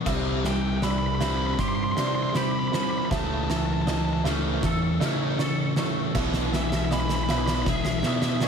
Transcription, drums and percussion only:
0, 0, Header, 1, 2, 480
1, 0, Start_track
1, 0, Tempo, 760456
1, 42, Time_signature, 4, 2, 24, 8
1, 5351, End_track
2, 0, Start_track
2, 0, Title_t, "Drums"
2, 39, Note_on_c, 9, 36, 95
2, 40, Note_on_c, 9, 38, 75
2, 40, Note_on_c, 9, 49, 81
2, 102, Note_off_c, 9, 36, 0
2, 104, Note_off_c, 9, 38, 0
2, 104, Note_off_c, 9, 49, 0
2, 282, Note_on_c, 9, 38, 71
2, 345, Note_off_c, 9, 38, 0
2, 518, Note_on_c, 9, 38, 80
2, 582, Note_off_c, 9, 38, 0
2, 761, Note_on_c, 9, 38, 79
2, 824, Note_off_c, 9, 38, 0
2, 1001, Note_on_c, 9, 38, 82
2, 1002, Note_on_c, 9, 36, 106
2, 1065, Note_off_c, 9, 36, 0
2, 1065, Note_off_c, 9, 38, 0
2, 1242, Note_on_c, 9, 38, 77
2, 1305, Note_off_c, 9, 38, 0
2, 1482, Note_on_c, 9, 38, 81
2, 1545, Note_off_c, 9, 38, 0
2, 1726, Note_on_c, 9, 38, 73
2, 1789, Note_off_c, 9, 38, 0
2, 1963, Note_on_c, 9, 36, 100
2, 1965, Note_on_c, 9, 38, 82
2, 2027, Note_off_c, 9, 36, 0
2, 2028, Note_off_c, 9, 38, 0
2, 2207, Note_on_c, 9, 38, 81
2, 2270, Note_off_c, 9, 38, 0
2, 2445, Note_on_c, 9, 38, 88
2, 2508, Note_off_c, 9, 38, 0
2, 2685, Note_on_c, 9, 38, 91
2, 2748, Note_off_c, 9, 38, 0
2, 2923, Note_on_c, 9, 36, 108
2, 2923, Note_on_c, 9, 38, 88
2, 2986, Note_off_c, 9, 36, 0
2, 2986, Note_off_c, 9, 38, 0
2, 3165, Note_on_c, 9, 38, 85
2, 3228, Note_off_c, 9, 38, 0
2, 3403, Note_on_c, 9, 38, 88
2, 3466, Note_off_c, 9, 38, 0
2, 3638, Note_on_c, 9, 38, 85
2, 3701, Note_off_c, 9, 38, 0
2, 3881, Note_on_c, 9, 36, 100
2, 3882, Note_on_c, 9, 38, 93
2, 3882, Note_on_c, 9, 57, 93
2, 3944, Note_off_c, 9, 36, 0
2, 3945, Note_off_c, 9, 38, 0
2, 3945, Note_off_c, 9, 57, 0
2, 3999, Note_on_c, 9, 38, 94
2, 4062, Note_off_c, 9, 38, 0
2, 4124, Note_on_c, 9, 38, 91
2, 4187, Note_off_c, 9, 38, 0
2, 4242, Note_on_c, 9, 38, 99
2, 4305, Note_off_c, 9, 38, 0
2, 4363, Note_on_c, 9, 38, 100
2, 4426, Note_off_c, 9, 38, 0
2, 4478, Note_on_c, 9, 38, 93
2, 4541, Note_off_c, 9, 38, 0
2, 4599, Note_on_c, 9, 38, 98
2, 4663, Note_off_c, 9, 38, 0
2, 4718, Note_on_c, 9, 38, 105
2, 4781, Note_off_c, 9, 38, 0
2, 4837, Note_on_c, 9, 38, 103
2, 4838, Note_on_c, 9, 36, 109
2, 4900, Note_off_c, 9, 38, 0
2, 4901, Note_off_c, 9, 36, 0
2, 4953, Note_on_c, 9, 38, 100
2, 5016, Note_off_c, 9, 38, 0
2, 5069, Note_on_c, 9, 38, 98
2, 5132, Note_off_c, 9, 38, 0
2, 5187, Note_on_c, 9, 38, 106
2, 5250, Note_off_c, 9, 38, 0
2, 5306, Note_on_c, 9, 38, 99
2, 5351, Note_off_c, 9, 38, 0
2, 5351, End_track
0, 0, End_of_file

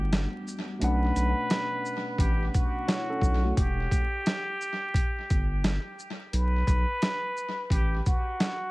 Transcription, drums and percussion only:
0, 0, Header, 1, 2, 480
1, 0, Start_track
1, 0, Key_signature, 1, "minor"
1, 0, Tempo, 689655
1, 566, Time_signature, 4, 2, 24, 8
1, 6058, End_track
2, 0, Start_track
2, 0, Title_t, "Drums"
2, 88, Note_on_c, 9, 38, 124
2, 88, Note_on_c, 9, 42, 68
2, 158, Note_off_c, 9, 38, 0
2, 158, Note_off_c, 9, 42, 0
2, 331, Note_on_c, 9, 82, 63
2, 400, Note_off_c, 9, 82, 0
2, 567, Note_on_c, 9, 42, 95
2, 637, Note_off_c, 9, 42, 0
2, 808, Note_on_c, 9, 42, 63
2, 808, Note_on_c, 9, 82, 64
2, 878, Note_off_c, 9, 42, 0
2, 878, Note_off_c, 9, 82, 0
2, 1045, Note_on_c, 9, 42, 68
2, 1050, Note_on_c, 9, 38, 105
2, 1115, Note_off_c, 9, 42, 0
2, 1119, Note_off_c, 9, 38, 0
2, 1290, Note_on_c, 9, 82, 64
2, 1360, Note_off_c, 9, 82, 0
2, 1520, Note_on_c, 9, 36, 102
2, 1530, Note_on_c, 9, 42, 104
2, 1590, Note_off_c, 9, 36, 0
2, 1600, Note_off_c, 9, 42, 0
2, 1770, Note_on_c, 9, 42, 51
2, 1770, Note_on_c, 9, 82, 51
2, 1772, Note_on_c, 9, 36, 104
2, 1840, Note_off_c, 9, 42, 0
2, 1840, Note_off_c, 9, 82, 0
2, 1841, Note_off_c, 9, 36, 0
2, 2008, Note_on_c, 9, 38, 126
2, 2008, Note_on_c, 9, 42, 70
2, 2077, Note_off_c, 9, 38, 0
2, 2077, Note_off_c, 9, 42, 0
2, 2238, Note_on_c, 9, 36, 93
2, 2251, Note_on_c, 9, 82, 63
2, 2307, Note_off_c, 9, 36, 0
2, 2321, Note_off_c, 9, 82, 0
2, 2486, Note_on_c, 9, 36, 117
2, 2487, Note_on_c, 9, 42, 97
2, 2556, Note_off_c, 9, 36, 0
2, 2557, Note_off_c, 9, 42, 0
2, 2724, Note_on_c, 9, 36, 99
2, 2728, Note_on_c, 9, 42, 63
2, 2728, Note_on_c, 9, 82, 62
2, 2794, Note_off_c, 9, 36, 0
2, 2798, Note_off_c, 9, 42, 0
2, 2798, Note_off_c, 9, 82, 0
2, 2966, Note_on_c, 9, 42, 67
2, 2970, Note_on_c, 9, 38, 105
2, 3035, Note_off_c, 9, 42, 0
2, 3040, Note_off_c, 9, 38, 0
2, 3210, Note_on_c, 9, 82, 62
2, 3280, Note_off_c, 9, 82, 0
2, 3440, Note_on_c, 9, 36, 101
2, 3450, Note_on_c, 9, 42, 103
2, 3510, Note_off_c, 9, 36, 0
2, 3520, Note_off_c, 9, 42, 0
2, 3691, Note_on_c, 9, 42, 51
2, 3691, Note_on_c, 9, 82, 50
2, 3692, Note_on_c, 9, 36, 101
2, 3760, Note_off_c, 9, 42, 0
2, 3760, Note_off_c, 9, 82, 0
2, 3762, Note_off_c, 9, 36, 0
2, 3927, Note_on_c, 9, 38, 125
2, 3927, Note_on_c, 9, 42, 71
2, 3997, Note_off_c, 9, 38, 0
2, 3997, Note_off_c, 9, 42, 0
2, 4170, Note_on_c, 9, 82, 65
2, 4240, Note_off_c, 9, 82, 0
2, 4408, Note_on_c, 9, 42, 97
2, 4477, Note_off_c, 9, 42, 0
2, 4645, Note_on_c, 9, 36, 100
2, 4648, Note_on_c, 9, 42, 61
2, 4648, Note_on_c, 9, 82, 63
2, 4714, Note_off_c, 9, 36, 0
2, 4718, Note_off_c, 9, 42, 0
2, 4718, Note_off_c, 9, 82, 0
2, 4886, Note_on_c, 9, 42, 67
2, 4890, Note_on_c, 9, 38, 106
2, 4955, Note_off_c, 9, 42, 0
2, 4960, Note_off_c, 9, 38, 0
2, 5130, Note_on_c, 9, 82, 63
2, 5200, Note_off_c, 9, 82, 0
2, 5361, Note_on_c, 9, 36, 97
2, 5371, Note_on_c, 9, 42, 100
2, 5431, Note_off_c, 9, 36, 0
2, 5440, Note_off_c, 9, 42, 0
2, 5611, Note_on_c, 9, 42, 49
2, 5611, Note_on_c, 9, 82, 52
2, 5612, Note_on_c, 9, 36, 101
2, 5681, Note_off_c, 9, 42, 0
2, 5681, Note_off_c, 9, 82, 0
2, 5682, Note_off_c, 9, 36, 0
2, 5848, Note_on_c, 9, 38, 125
2, 5848, Note_on_c, 9, 42, 69
2, 5918, Note_off_c, 9, 38, 0
2, 5918, Note_off_c, 9, 42, 0
2, 6058, End_track
0, 0, End_of_file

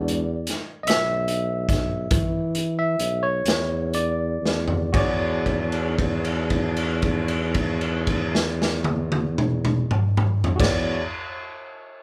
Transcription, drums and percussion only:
0, 0, Header, 1, 2, 480
1, 0, Start_track
1, 0, Tempo, 793651
1, 773, Tempo, 839161
1, 1253, Tempo, 882353
1, 1733, Tempo, 937500
1, 2213, Tempo, 1006711
1, 2693, Tempo, 1047120
1, 2694, Time_signature, 12, 3, 24, 8
1, 5940, End_track
2, 0, Start_track
2, 0, Title_t, "Drums"
2, 49, Note_on_c, 9, 42, 54
2, 109, Note_off_c, 9, 42, 0
2, 283, Note_on_c, 9, 42, 66
2, 299, Note_on_c, 9, 38, 31
2, 343, Note_off_c, 9, 42, 0
2, 359, Note_off_c, 9, 38, 0
2, 527, Note_on_c, 9, 42, 92
2, 542, Note_on_c, 9, 38, 116
2, 587, Note_off_c, 9, 42, 0
2, 603, Note_off_c, 9, 38, 0
2, 774, Note_on_c, 9, 42, 60
2, 831, Note_off_c, 9, 42, 0
2, 1007, Note_on_c, 9, 36, 78
2, 1010, Note_on_c, 9, 42, 66
2, 1025, Note_on_c, 9, 38, 33
2, 1064, Note_off_c, 9, 36, 0
2, 1067, Note_off_c, 9, 42, 0
2, 1082, Note_off_c, 9, 38, 0
2, 1247, Note_on_c, 9, 42, 93
2, 1249, Note_on_c, 9, 36, 110
2, 1302, Note_off_c, 9, 42, 0
2, 1304, Note_off_c, 9, 36, 0
2, 1487, Note_on_c, 9, 42, 61
2, 1542, Note_off_c, 9, 42, 0
2, 1730, Note_on_c, 9, 42, 61
2, 1782, Note_off_c, 9, 42, 0
2, 1966, Note_on_c, 9, 42, 85
2, 1980, Note_on_c, 9, 38, 97
2, 2018, Note_off_c, 9, 42, 0
2, 2031, Note_off_c, 9, 38, 0
2, 2212, Note_on_c, 9, 42, 66
2, 2260, Note_off_c, 9, 42, 0
2, 2460, Note_on_c, 9, 38, 62
2, 2508, Note_off_c, 9, 38, 0
2, 2565, Note_on_c, 9, 43, 83
2, 2613, Note_off_c, 9, 43, 0
2, 2690, Note_on_c, 9, 36, 96
2, 2692, Note_on_c, 9, 49, 74
2, 2736, Note_off_c, 9, 36, 0
2, 2738, Note_off_c, 9, 49, 0
2, 2930, Note_on_c, 9, 36, 54
2, 2931, Note_on_c, 9, 49, 36
2, 2975, Note_off_c, 9, 36, 0
2, 2977, Note_off_c, 9, 49, 0
2, 3049, Note_on_c, 9, 57, 43
2, 3095, Note_off_c, 9, 57, 0
2, 3170, Note_on_c, 9, 36, 67
2, 3174, Note_on_c, 9, 49, 44
2, 3216, Note_off_c, 9, 36, 0
2, 3220, Note_off_c, 9, 49, 0
2, 3290, Note_on_c, 9, 57, 47
2, 3335, Note_off_c, 9, 57, 0
2, 3407, Note_on_c, 9, 49, 44
2, 3409, Note_on_c, 9, 36, 61
2, 3453, Note_off_c, 9, 49, 0
2, 3455, Note_off_c, 9, 36, 0
2, 3528, Note_on_c, 9, 57, 49
2, 3574, Note_off_c, 9, 57, 0
2, 3645, Note_on_c, 9, 49, 43
2, 3648, Note_on_c, 9, 36, 67
2, 3691, Note_off_c, 9, 49, 0
2, 3694, Note_off_c, 9, 36, 0
2, 3765, Note_on_c, 9, 57, 47
2, 3810, Note_off_c, 9, 57, 0
2, 3885, Note_on_c, 9, 49, 49
2, 3887, Note_on_c, 9, 36, 66
2, 3931, Note_off_c, 9, 49, 0
2, 3933, Note_off_c, 9, 36, 0
2, 4007, Note_on_c, 9, 57, 43
2, 4053, Note_off_c, 9, 57, 0
2, 4125, Note_on_c, 9, 49, 52
2, 4127, Note_on_c, 9, 36, 65
2, 4171, Note_off_c, 9, 49, 0
2, 4173, Note_off_c, 9, 36, 0
2, 4254, Note_on_c, 9, 38, 88
2, 4300, Note_off_c, 9, 38, 0
2, 4377, Note_on_c, 9, 38, 78
2, 4423, Note_off_c, 9, 38, 0
2, 4481, Note_on_c, 9, 48, 95
2, 4527, Note_off_c, 9, 48, 0
2, 4606, Note_on_c, 9, 48, 98
2, 4652, Note_off_c, 9, 48, 0
2, 4728, Note_on_c, 9, 47, 92
2, 4773, Note_off_c, 9, 47, 0
2, 4849, Note_on_c, 9, 47, 101
2, 4895, Note_off_c, 9, 47, 0
2, 4969, Note_on_c, 9, 45, 91
2, 5014, Note_off_c, 9, 45, 0
2, 5090, Note_on_c, 9, 45, 103
2, 5136, Note_off_c, 9, 45, 0
2, 5213, Note_on_c, 9, 43, 99
2, 5258, Note_off_c, 9, 43, 0
2, 5284, Note_on_c, 9, 36, 105
2, 5286, Note_on_c, 9, 49, 99
2, 5298, Note_on_c, 9, 38, 98
2, 5330, Note_off_c, 9, 36, 0
2, 5332, Note_off_c, 9, 49, 0
2, 5344, Note_off_c, 9, 38, 0
2, 5940, End_track
0, 0, End_of_file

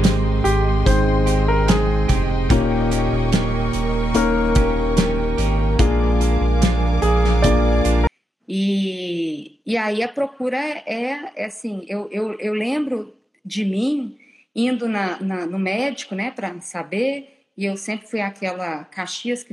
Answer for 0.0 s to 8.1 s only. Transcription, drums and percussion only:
0, 0, Header, 1, 2, 480
1, 0, Start_track
1, 0, Key_signature, -4, "major"
1, 0, Tempo, 821918
1, 1465, Time_signature, 4, 2, 24, 8
1, 4715, End_track
2, 0, Start_track
2, 0, Title_t, "Drums"
2, 22, Note_on_c, 9, 42, 89
2, 29, Note_on_c, 9, 38, 91
2, 80, Note_off_c, 9, 42, 0
2, 87, Note_off_c, 9, 38, 0
2, 263, Note_on_c, 9, 42, 65
2, 321, Note_off_c, 9, 42, 0
2, 504, Note_on_c, 9, 36, 79
2, 506, Note_on_c, 9, 42, 86
2, 563, Note_off_c, 9, 36, 0
2, 564, Note_off_c, 9, 42, 0
2, 741, Note_on_c, 9, 42, 60
2, 799, Note_off_c, 9, 42, 0
2, 983, Note_on_c, 9, 42, 95
2, 990, Note_on_c, 9, 38, 105
2, 1041, Note_off_c, 9, 42, 0
2, 1048, Note_off_c, 9, 38, 0
2, 1220, Note_on_c, 9, 42, 72
2, 1223, Note_on_c, 9, 36, 80
2, 1278, Note_off_c, 9, 42, 0
2, 1282, Note_off_c, 9, 36, 0
2, 1461, Note_on_c, 9, 36, 117
2, 1461, Note_on_c, 9, 42, 83
2, 1519, Note_off_c, 9, 36, 0
2, 1520, Note_off_c, 9, 42, 0
2, 1702, Note_on_c, 9, 42, 66
2, 1761, Note_off_c, 9, 42, 0
2, 1941, Note_on_c, 9, 42, 94
2, 1948, Note_on_c, 9, 38, 103
2, 1999, Note_off_c, 9, 42, 0
2, 2006, Note_off_c, 9, 38, 0
2, 2180, Note_on_c, 9, 42, 68
2, 2239, Note_off_c, 9, 42, 0
2, 2420, Note_on_c, 9, 42, 76
2, 2479, Note_off_c, 9, 42, 0
2, 2658, Note_on_c, 9, 42, 60
2, 2663, Note_on_c, 9, 36, 89
2, 2716, Note_off_c, 9, 42, 0
2, 2721, Note_off_c, 9, 36, 0
2, 2902, Note_on_c, 9, 42, 94
2, 2909, Note_on_c, 9, 38, 96
2, 2960, Note_off_c, 9, 42, 0
2, 2968, Note_off_c, 9, 38, 0
2, 3143, Note_on_c, 9, 42, 78
2, 3202, Note_off_c, 9, 42, 0
2, 3382, Note_on_c, 9, 42, 85
2, 3383, Note_on_c, 9, 36, 116
2, 3440, Note_off_c, 9, 42, 0
2, 3442, Note_off_c, 9, 36, 0
2, 3626, Note_on_c, 9, 42, 63
2, 3685, Note_off_c, 9, 42, 0
2, 3865, Note_on_c, 9, 42, 88
2, 3873, Note_on_c, 9, 38, 101
2, 3924, Note_off_c, 9, 42, 0
2, 3931, Note_off_c, 9, 38, 0
2, 4100, Note_on_c, 9, 42, 63
2, 4158, Note_off_c, 9, 42, 0
2, 4230, Note_on_c, 9, 38, 36
2, 4289, Note_off_c, 9, 38, 0
2, 4343, Note_on_c, 9, 42, 90
2, 4347, Note_on_c, 9, 36, 77
2, 4401, Note_off_c, 9, 42, 0
2, 4405, Note_off_c, 9, 36, 0
2, 4584, Note_on_c, 9, 42, 65
2, 4642, Note_off_c, 9, 42, 0
2, 4715, End_track
0, 0, End_of_file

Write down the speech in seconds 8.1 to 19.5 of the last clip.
E, e aí a procura é, é assim, eu, eu, eu lembro de mim indo na, na no médico, né, para saber, e eu sempre fui aquela Caxias que